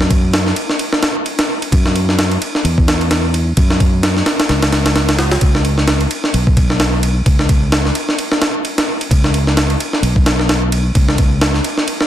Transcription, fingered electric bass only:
0.00 0.51 F#2 loud
1.72 2.36 F#2 loud
2.64 3.51 E2 loud
3.57 4.21 F#2 loud
4.49 5.36 C#2 medium
5.42 6.05 C#2 loud
6.34 7.21 B1 loud
7.26 7.90 C#2 loud
9.11 9.74 C#2 loud
10.02 10.89 B1 loud
10.95 11.59 C#2 loud

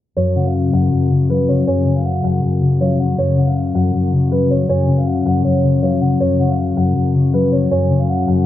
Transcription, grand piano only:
0.17 0.43 C#5 medium
0.45 0.71 F5 medium
0.73 1.26 F#5 medium
1.30 1.45 B4 medium
1.49 1.64 C#5 medium
1.67 1.94 C#5 loud
1.96 2.22 F5 medium
2.24 2.77 F#5 medium
2.81 2.96 C#5 medium
3.18 3.45 C#5 medium
3.47 3.73 F5 medium
3.75 4.28 F#5 medium
4.32 4.47 B4 medium
4.50 4.66 C#5 medium
4.69 4.96 C#5 loud
4.98 5.24 F5 medium
5.26 5.79 F#5 medium
5.83 5.98 C#5 medium
6.20 6.47 C#5 medium
6.49 6.75 F5 medium
6.77 7.30 F#5 medium
7.34 7.49 B4 medium
7.52 7.68 C#5 medium
7.71 7.98 C#5 loud
8.00 8.26 F5 medium
8.28 8.46 F#5 medium

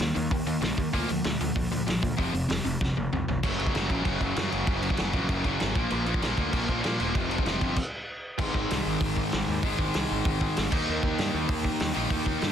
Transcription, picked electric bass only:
0.00 0.10 D#2 medium
0.16 0.26 D#2 loud
0.31 0.41 D#2 medium
0.46 0.56 D#2 loud
0.61 0.71 A#1 medium
0.78 0.88 D#2 medium
0.94 1.03 D2 loud
1.10 1.19 D2 medium
1.26 1.35 D2 medium
1.41 1.50 D2 medium
1.56 1.66 D2 medium
1.71 1.81 D2 medium
1.87 1.96 A1 medium
2.03 2.12 D2 medium
2.19 2.28 F1 medium
2.33 2.43 F1 medium
2.48 2.58 F1 medium
2.65 2.75 F1 medium
2.81 2.91 F1 medium
2.97 3.06 F1 loud
3.13 3.22 C2 medium
3.28 3.38 G1 medium
3.44 3.65 F#1 medium
3.75 3.86 F#1 medium
3.90 4.01 A#1 medium
4.05 4.16 F#1 medium
4.21 4.32 F#1 medium
4.37 4.48 F#2 medium
4.52 4.63 F#1 medium
4.67 4.89 F#1 medium
4.99 5.10 F#1 loud
5.14 5.24 A#1 medium
5.29 5.40 F#1 medium
5.45 5.56 F#1 loud
5.62 5.72 G#1 medium
5.75 5.86 A#1 medium
5.92 6.13 A#1 loud
6.22 6.33 A#1 loud
6.37 6.48 D2 loud
6.53 6.64 A#1 medium
6.69 6.80 A#1 medium
6.86 6.96 A#2 medium
7.00 7.11 E1 medium
7.16 7.37 F1 loud
7.46 7.57 F1 loud
7.61 7.72 G1 medium
8.39 8.48 G#1 loud
8.54 8.64 G#1 medium
8.71 8.81 C2 loud
8.86 8.95 G#1 medium
9.01 9.20 G#1 medium
9.33 9.42 G#1 medium
9.48 9.58 D#2 medium
9.63 9.73 G#1 loud
9.79 9.88 G#1 medium
9.95 10.04 C2 medium
10.11 10.20 G#1 loud
10.25 10.44 G#1 loud
10.58 10.67 G#1 medium
10.72 10.81 D#2 medium
10.89 10.98 D#2 loud
11.03 11.13 D#2 medium
11.19 11.28 G2 loud
11.35 11.44 D#2 loud
11.49 11.68 D#2 medium
11.82 11.91 D#2 medium
11.96 12.06 A#1 medium
12.11 12.20 D#2 loud
12.27 12.36 D#2 medium
12.43 12.51 G2 medium

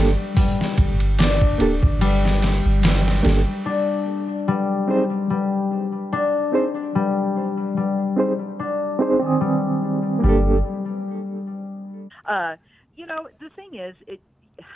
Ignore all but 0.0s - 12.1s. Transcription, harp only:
0.00 0.35 G3 loud
0.00 1.18 D4 loud
0.36 2.00 G3 medium
1.19 3.65 D4 loud
2.01 2.82 G3 loud
2.83 3.71 G3 medium
3.65 6.12 D4 medium
4.48 5.29 G3 loud
5.30 6.94 G3 medium
6.13 8.59 D4 loud
6.95 7.76 G3 loud
7.77 9.39 G3 medium
8.59 9.38 D4 medium
9.41 10.22 G3 medium
10.23 10.62 G3 medium

